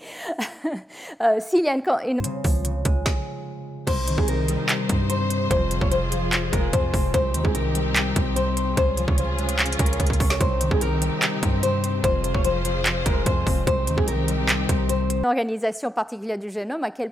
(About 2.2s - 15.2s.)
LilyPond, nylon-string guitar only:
\new Staff \with { instrumentName = "Nylon-string guitar" } { \time 4/4 \key c \phrygian \tempo 4 = 147 r1 | c''8. aes'16 bes'2 c''4 | c''8. des''16 c''4. bes'8 c''4 | c''8. aes'16 bes'2 c''4 |
c''8. des''16 c''4. bes'4. | c''8. aes'16 bes'2 c''4 | c''8. des''16 c''4. bes'8 c''4 | c''8. aes'16 bes'2 c''4 | }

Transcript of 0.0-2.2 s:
euh, s'il y a une,